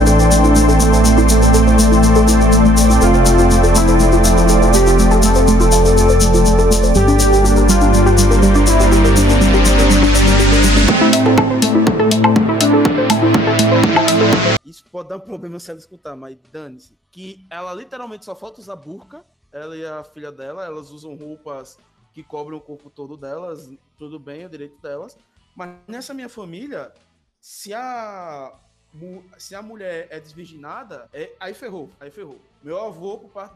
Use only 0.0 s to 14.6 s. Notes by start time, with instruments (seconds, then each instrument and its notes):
Already playing: detuned saw bass A1, analog synth pad E3 A3 C4, analog polysynth D4, ambient pad A4 D5 G5 C6
0.06 synth arpeggio sound A4, shaker
0.19 synth arpeggio sound C5, shaker
0.31 synth arpeggio sound A3, shaker
0.44 synth arpeggio sound E4, shaker
0.56 synth arpeggio sound A3, shaker
0.69 synth arpeggio sound A4, shaker
0.80 analog polysynth A3, synth arpeggio sound A3, shaker
0.93 synth arpeggio sound C5, shaker
1.05 synth arpeggio sound A3, shaker
1.18 synth arpeggio sound E4, shaker
1.29 analog polysynth A3, synth arpeggio sound A3, shaker
1.42 synth arpeggio sound A4, shaker
1.54 synth arpeggio sound A4, shaker
1.67 synth arpeggio sound C5, shaker
1.79 synth arpeggio sound A3, shaker
1.91 synth arpeggio sound E4, shaker
2.03 synth arpeggio sound A3, shaker
2.15 synth arpeggio sound A4, shaker
2.28 synth arpeggio sound E4, shaker
2.41 synth arpeggio sound A4, shaker
2.52 synth arpeggio sound A3, shaker
2.65 synth arpeggio sound A3, shaker
2.77 synth arpeggio sound A4, shaker
2.90 synth arpeggio sound E4, shaker
3.01 detuned saw bass F1, analog synth pad F3, analog polysynth F4, synth arpeggio sound A4, shaker
3.14 synth arpeggio sound C5, shaker
3.26 synth arpeggio sound A3, shaker
3.38 synth arpeggio sound F4, shaker
3.51 synth arpeggio sound A3, shaker
3.64 synth arpeggio sound A4, shaker
3.75 synth arpeggio sound A3, analog polysynth E4, shaker
3.87 synth arpeggio sound C5, shaker
4.00 synth arpeggio sound A3, shaker
4.12 synth arpeggio sound F4, shaker
4.24 synth arpeggio sound F5, shaker
4.37 synth arpeggio sound A4, shaker
4.48 synth arpeggio sound A4, shaker
4.62 synth arpeggio sound C5, shaker
4.74 synth arpeggio sound A3, analog polysynth G4, shaker
4.87 synth arpeggio sound F4, shaker
4.98 synth arpeggio sound A3, shaker
5.11 synth arpeggio sound A4, shaker
5.23 synth arpeggio sound A3, analog polysynth A4, shaker
5.35 synth arpeggio sound C5, shaker
5.48 synth arpeggio sound A3, shaker
5.60 synth arpeggio sound F4, shaker
5.72 synth arpeggio sound F5, shaker
5.85 synth arpeggio sound A4, shaker
5.97 synth arpeggio sound A4, shaker
6.09 synth arpeggio sound C5, shaker
6.21 synth arpeggio sound A3, shaker
6.34 synth arpeggio sound F4, shaker
6.46 synth arpeggio sound A3, shaker
6.58 synth arpeggio sound A4, shaker
6.71 synth arpeggio sound A3, shaker
6.83 synth arpeggio sound C5, shaker
6.95 detuned saw bass G1, analog synth pad G3 A#3 D4, synth arpeggio sound G3, analog polysynth G4, ambient pad G4, riser, shaker
7.08 synth arpeggio sound D4, shaker
7.20 synth arpeggio sound D5, shaker
7.26 ambient pad C5 D5
7.32 synth arpeggio sound G4, shaker
7.44 synth arpeggio sound G4, shaker
7.56 synth arpeggio sound A#4, shaker
7.63 ambient pad A#5
7.69 synth arpeggio sound G3, analog polysynth F4, shaker
7.81 synth arpeggio sound D4, shaker
7.93 synth arpeggio sound G3, shaker
8.06 synth arpeggio sound G4, shaker
8.18 synth arpeggio sound G3, shaker
8.31 synth arpeggio sound A#4, shaker
8.43 synth arpeggio sound G3, shaker
8.55 synth arpeggio sound D4, shaker
8.67 analog polysynth E4, synth arpeggio sound D5, shaker
8.80 synth arpeggio sound G4, shaker
8.92 analog synth pad C4, synth arpeggio sound G4, shaker
9.05 synth arpeggio sound A#4, shaker
9.16 synth arpeggio sound G3, analog polysynth D4, shaker
9.29 synth arpeggio sound D4, shaker
9.41 synth arpeggio sound G3, shaker
9.53 synth arpeggio sound G4, shaker
9.65 synth arpeggio sound G3, shaker
9.78 synth arpeggio sound A#4, shaker
9.90 synth arpeggio sound G3, shaker
10.03 synth arpeggio sound D4, shaker
10.15 synth arpeggio sound D5, shaker
10.27 synth arpeggio sound G4, shaker
10.39 synth arpeggio sound G4, shaker
10.52 synth arpeggio sound A#4, shaker
10.63 synth arpeggio sound G3, shaker
10.76 synth arpeggio sound D4, shaker
10.88 analog synth pad A2 A3 C4 E4, synth arpeggio sound A3, analog polysynth C4, ambient pad A4, kick, mid tom, riser
10.98 synth arpeggio sound E4, ambient pad D5
11.13 synth arpeggio sound E5, open hi-hat
11.26 synth arpeggio sound A4, mid tom
11.38 synth arpeggio sound A4, ambient pad G5, kick, mid tom, low woodblock
11.50 synth arpeggio sound C5
11.62 analog polysynth A3, synth arpeggio sound A3, open hi-hat
11.73 synth arpeggio sound E4, ambient pad C6
11.87 synth arpeggio sound A3, kick, mid tom
11.99 synth arpeggio sound A4
12.11 synth arpeggio sound A3, open hi-hat
12.24 synth arpeggio sound C5, low woodblock
12.36 synth arpeggio sound A3, kick, mid tom
12.49 synth arpeggio sound E4
12.61 analog polysynth D4, synth arpeggio sound E5, open hi-hat
12.73 synth arpeggio sound A4
12.85 synth arpeggio sound A4, kick, mid tom
12.98 synth arpeggio sound C5
13.10 synth arpeggio sound A3, analog polysynth E4, open hi-hat, low woodblock
13.22 synth arpeggio sound E4
13.34 synth arpeggio sound A3, kick, mid tom
13.47 synth arpeggio sound A4
13.59 synth arpeggio sound A3, open hi-hat
13.72 synth arpeggio sound C5
13.84 synth arpeggio sound A3, kick, mid tom
13.96 synth arpeggio sound E4, low woodblock
14.08 synth arpeggio sound E5, open hi-hat
14.21 synth arpeggio sound A4
14.33 synth arpeggio sound A4, kick, mid tom
14.45 synth arpeggio sound C5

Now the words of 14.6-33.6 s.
isso pode dar um problema se ela escutar, mas dane-se, que ela literalmente só falta usar burca ela e a filha dela, elas usam roupas que cobrem o corpo todo delas, tudo bem, é direito delas. Mas nessa minha família, se a se a mulher é desvirginada, é, aí ferrou, aí ferrou. Meu avô, por parte